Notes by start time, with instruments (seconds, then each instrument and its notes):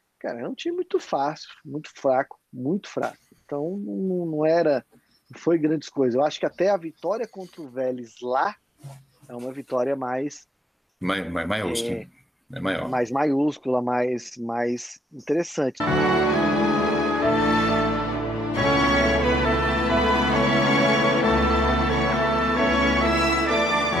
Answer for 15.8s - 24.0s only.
Already playing: viola section D3 E3, harp E3 D4 E4 D5 E5 E6, french horn section E3 D4, violin section E4
15.85 grand piano D2, double bass section D2, harp D3, cello section F#3, violin section A3 F#5, oboe F#4, clarinet F#4
16.09 harp D4, violin section D4
16.31 cello section G#3, violin section A3 G#5, grand piano D4 E4 E5, clarinet G#4, oboe G#4
16.53 violin section D4, harp E4
16.76 violin section A3, grand piano D4 E4 E5, harp E5
16.99 violin section D4, harp D5
17.21 double bass section A1, violin section A3 A5, cello section A3, grand piano D4 E4 E5, oboe A4, clarinet A4, harp E5
17.44 violin section D4, harp E6
17.66 violin section A3, grand piano D4 E4 E5, harp E5
17.89 violin section D4, harp E4
18.12 violin section A3, harp D4, grand piano D4 E4 E5
18.35 harp A3, violin section D4
18.54 double bass section C#2, grand piano C#2, harp B2, viola section E3 A3, french horn section A3 B3, cello section C#4, oboe C#5, clarinet C#5, violin section C#6
18.58 violin section A3 E4
18.79 harp A3, violin section B3
19.00 violin section A3, harp B3, grand piano B3 A4 E5
19.23 cello section B3, violin section B3 B5, harp A4, oboe B4, clarinet B4
19.45 cello section A3, violin section A3 A5, grand piano B3 A4 E5, oboe A4, clarinet A4, harp E5
19.67 violin section B3, harp B4
19.88 double bass section C#2, violin section A3 B5, grand piano B3 A4 E5, cello section B3, clarinet B4, oboe B4, harp A5
20.11 violin section B3, harp E6
20.33 violin section A3 C#6, grand piano B3 A4 E5, cello section C#4, oboe C#5, clarinet C#5, harp A5
20.56 violin section B3, harp E5
20.79 violin section A3, grand piano B3 A4 E5, harp A4
21.01 harp A3, violin section B3
21.22 grand piano C#2, double bass section C#2, violin section A3 A5, cello section A3, oboe A4, clarinet A4
21.46 harp B3, violin section B3
21.68 harp A3, violin section A3, grand piano B3 A4 E5
21.90 violin section B3 C#6, cello section C#4, harp A4, oboe C#5, clarinet C#5
22.13 cello section A3, grand piano B3 A4 E5, oboe A4, clarinet A4, harp E5, violin section A5
22.17 violin section A3
22.35 violin section B3, harp B4
22.56 double bass section C#2, violin section A3 C#6, grand piano B3 A4 E5, cello section C#4, oboe C#5, clarinet C#5, harp A5
22.80 violin section B3, harp E6
23.01 violin section A3 E6, grand piano B3 A4 E5, cello section E4, clarinet E5, oboe E5, harp A5
23.24 violin section B3, harp E5
23.46 violin section A3 D6, grand piano B3 A4 E5, cello section D4, harp A4, oboe D5, clarinet D5
23.72 harp A3, violin section B3
23.92 grand piano E2, double bass section E2, viola section E3 F#3, harp E3, french horn section F#3 B3, violin section G#3 E4 C#6, cello section C#4, oboe C#5, clarinet C#5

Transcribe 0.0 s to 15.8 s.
cara, é um time muito fácil, muito fraco, muito fraco. Então não, não era, não foi grandes coisas. Eu acho que até a vitória contra o Vélez lá é uma vitória mais mais, mais, mais é, é maior. mais maiúscula, mais, mais interessante.